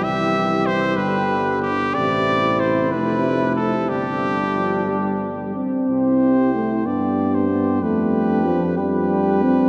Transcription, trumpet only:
\new Staff \with { instrumentName = "Trumpet" } { \time 6/8 \key g \mixolydian \tempo 4. = 62 e''4 c''8 b'4 g'8 | d''4 c''8 b'4 a'8 | g'2~ g'8 r8 | c''4. d''8. c''8. |
b'4. b'4. | }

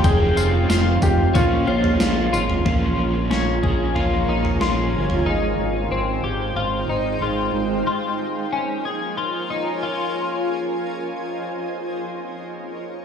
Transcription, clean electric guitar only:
\new Staff \with { instrumentName = "Clean electric guitar" } { \time 4/4 \key bes \dorian \tempo 4 = 92 g''8 f'8 f'4 des'8 f'4 f'8 | f'4 des'8 aes'8 f'8 ees'8 f'4 | ees'4 c'8 g'8 f'8 ees'8 f'4 | f'4 des'8 aes'8 f'8 ees'8 f'4 |
r1 | }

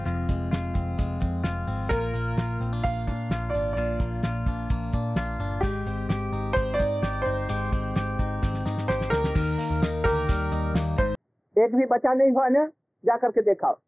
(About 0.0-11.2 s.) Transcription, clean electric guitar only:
\new Staff \with { instrumentName = "Clean electric guitar" } { \time 4/4 \key bes \mixolydian \tempo 4 = 129 <f, aes c' f'>8 aes8 f'8 c'8 aes8 c'8 f'8 c'8 | <bes, f'>8 bes8 f'8 c'16 d'16 bes8 d'8 f'8 d'8 | <bes, f'>8 bes8 f'8 d'8 bes8 d'8 f'8 d'8 | <aes g'>8 c'8 g'8 ees'4 ees'8 g'8 ees'8 |
<aes g'>8 c'8 g'8 ees'8 c'8 ees'8 g'8 ees'8 | ees8 bes8 ees'8 g'8 g8 ees'8 bes8 aes,8 | }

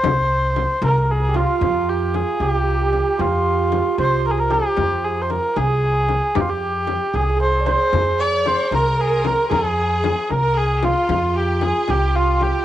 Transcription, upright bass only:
\new Staff \with { instrumentName = "Upright bass" } { \clef bass \time 6/8 \tempo 4. = 76 c,4. c,4. | f,4. c,4. | f,4. c,4. | f,4. c,4. |
f,4. c,4. | f,4. c,4. | f,4. c,4. | f,4. c,4. | }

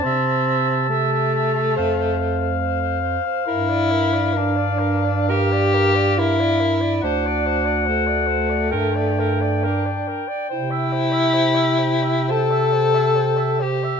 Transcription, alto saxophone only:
\new Staff \with { instrumentName = "Alto saxophone" } { \time 4/4 \key g \dorian \tempo 4 = 69 e''16 e''16 e''16 e''16 e''16 e''16 e''16 e''16 c''16 c''16 c''16 c''16 c''16 c''16 c''16 c''16 | bes'16 d''16 bes'16 d''16 bes'16 d''16 bes'16 d''16 bes'16 d''16 bes'16 d''16 bes'16 d''16 bes'16 d''16 | c''16 d''16 c''16 d''16 c''16 d''16 c''16 d''16 bes'16 d''16 bes'16 d''16 bes'16 d''16 bes'16 d''16 | c''16 e''16 c''16 e''16 c''16 e''16 c''16 e''16 c''16 e''16 c''16 e''16 c''16 e''16 c''16 e''16 | }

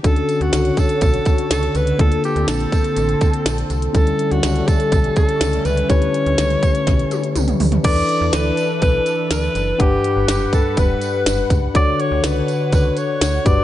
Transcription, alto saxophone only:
\new Staff \with { instrumentName = "Alto saxophone" } { \time 4/4 \key d \major \tempo 4 = 123 a'8. fis'8. a'8 a'4 a'8 b'8 | a'8 g'8 a'2~ a'8 r8 | a'8. fis'8. a'4 a'4 b'8 | cis''2. r4 |
d''4 b'4 b'4 b'4 | g'4 g'8 a'8 b'4. r8 | d''8 cis''8 b'4 b'8 cis''4 d''8 | }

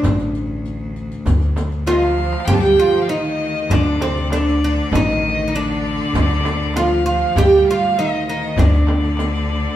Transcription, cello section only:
\new Staff \with { instrumentName = "Cello section" } { \clef bass \time 4/4 \tempo 4 = 98 r2. f4 | g8 f8 ees4 d8 c8 d8 d8 | ees4 d2 f8 f8 | g4 ees8 ees8 d2 | }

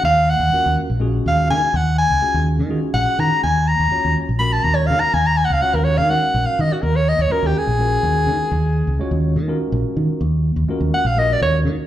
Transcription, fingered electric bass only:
\new Staff \with { instrumentName = "Fingered electric bass" } { \clef bass \time 7/8 \key ees \minor \tempo 4 = 124 ees,8. ees,16 r16 ees,16 r16 bes,,8. ees,8 ees16 r16 | ees,8. des,16 r16 ees,8 ees8 r16 bes,,16 r16 ees16 r16 | ees,8. ees,16 r16 ees,16 r16 bes,,8. ees,8 ees16 r16 | ees,8. des,16 r16 ees,8 ees8 r16 bes,,16 r16 ees16 r16 |
ees,8. ees,16 r16 ees,16 r16 bes,,8. ees,8 ees16 r16 | ees,8. des,16 r16 ees,8 ees8 r16 bes,,16 r16 ees16 r16 | ees,8. ees,16 r16 ees,16 r16 bes,,8. ees,8 ees16 r16 | }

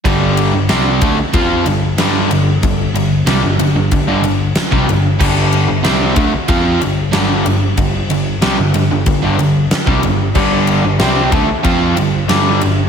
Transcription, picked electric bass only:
\new Staff \with { instrumentName = "Picked electric bass" } { \clef bass \time 4/4 \key c \dorian \tempo 4 = 93 g,,8. g,,16 c,8 d,16 r16 f,8 g,,8 g,,8 g,,8 | g,,8 g,,8 c,16 g,,16 g,,16 g,,16 g,,16 g,,16 g,,8 r16 c,16 g,,8 | g,,8. g,,16 c,8 d,16 r16 f,8 g,,8 g,,8 g,,8 | g,,8 g,,8 c,16 g,,16 g,,16 g,,16 g,,16 g,,16 g,,8 r16 c,16 g,,8 |
g,,8. g,,16 c,8 d,16 r16 f,8 g,,8 g,,8 g,,8 | }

